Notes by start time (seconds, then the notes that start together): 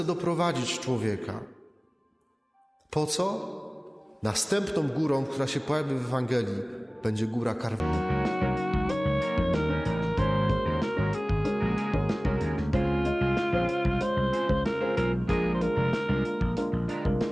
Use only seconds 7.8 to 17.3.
Already playing: D#2 C#3 F#3 A#3 C#4 D#4 F#4 A#4
7.93 F#3 C#4 D#4 A#4, muted clean electric guitar stroke, closed hi-hat
8.09 C#2 A#3 C#4 F#4 A#4
8.25 muted clean electric guitar stroke, snare, closed hi-hat
8.41 C2 F#3 A#3 C#4 D#4 F#4 A#4
8.57 muted clean electric guitar stroke, closed hi-hat
8.74 C#2, muted clean electric guitar stroke, kick
8.88 F#3 C#4 D#4 A#4 C#5, closed hi-hat
9.05 C#2, muted clean electric guitar stroke
9.21 A#3 C#4 F#4 A#4, closed hi-hat
9.37 F2 F#3 C#4 D#4 A#4, muted clean electric guitar stroke, kick
9.53 D#2 C#3 G3 C#4 D#4 A#4, muted clean electric guitar stroke, snare, closed hi-hat
9.69 G3 C#4 D#4 A#4
9.85 A1 G3 C#4 D#4 A#4, closed hi-hat
10.02 muted clean electric guitar stroke, snare
10.17 G#1 G#3 C#4 F#4 A#4 C5, kick, closed hi-hat
10.48 G#3 C#4 F#4 A#4, muted clean electric guitar stroke, kick, closed hi-hat
10.65 D#2 G#3 C#4 F#4 A#4
10.82 A#4, muted clean electric guitar stroke, snare, closed hi-hat
10.96 G#1 G#3 C#4 F#4 A#4
11.13 G#4, muted clean electric guitar stroke, closed hi-hat
11.29 G#1, muted clean electric guitar stroke, kick
11.44 G#3 C#4 F#4 A#4, muted clean electric guitar stroke, closed hi-hat
11.60 A#1 G#3 C#4 F#4 A#4
11.76 G#3 C#4 F#4 A#4, closed hi-hat
11.92 G#1 G#3 C#4 F#4 A#4, muted clean electric guitar stroke, kick
12.09 muted clean electric guitar stroke, snare, closed hi-hat
12.24 C2 G#3 C#4 F#4 A#4, kick
12.41 D#2 G#3 C#4 F#4 A#4, closed hi-hat
12.57 D2, muted clean electric guitar stroke, snare
12.72 C#2 G#3 C4 C#4 F4 G#4 C5, kick, closed hi-hat
13.04 G#3 C#4 F4 D#5, muted clean electric guitar stroke, closed hi-hat
13.21 C2 C4 F4 G#4 C5
13.37 muted clean electric guitar stroke, snare, closed hi-hat
13.53 A#1 G#3 C4 C#4 F4 G#4 C5
13.69 muted clean electric guitar stroke, closed hi-hat
13.85 C2, muted clean electric guitar stroke, kick
14.00 G#3 C#4 F4 C5, closed hi-hat
14.17 C2, muted clean electric guitar stroke
14.33 C4 F4 G#4 C5, closed hi-hat
14.48 C#2 G#3 C#4 F4 C5, muted clean electric guitar stroke, kick
14.65 A#4, muted clean electric guitar stroke, snare, closed hi-hat
14.80 G#3 C4 C#4 F4 G#4 C5
14.96 B1 C4 F4 G#4 A#4 C5, closed hi-hat
15.13 muted clean electric guitar stroke
15.28 A#1 D3 G#3 A#3 D4 F4 G#4 A#4, kick, closed hi-hat
15.54 C5
15.60 G#3 D4 F4 A#4, muted clean electric guitar stroke, closed hi-hat
15.76 F1 G#3 D4 F4 A#4
15.93 muted clean electric guitar stroke, snare, closed hi-hat
16.08 C2 G#3 D4 F4 A#4
16.24 muted clean electric guitar stroke, closed hi-hat
16.40 A#1, muted clean electric guitar stroke, kick
16.57 G#3 D4 F4 A#4, closed hi-hat
16.72 A#1, muted clean electric guitar stroke
16.88 G#3 D4 F4 A#4, closed hi-hat
17.04 C2 G#3 D4 F4 A#4, muted clean electric guitar stroke, kick
17.21 muted clean electric guitar stroke, snare, closed hi-hat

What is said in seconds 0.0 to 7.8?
doprowadzić człowieka. Po co? Następną górą, która się pojawi w Ewangelii, będzie góra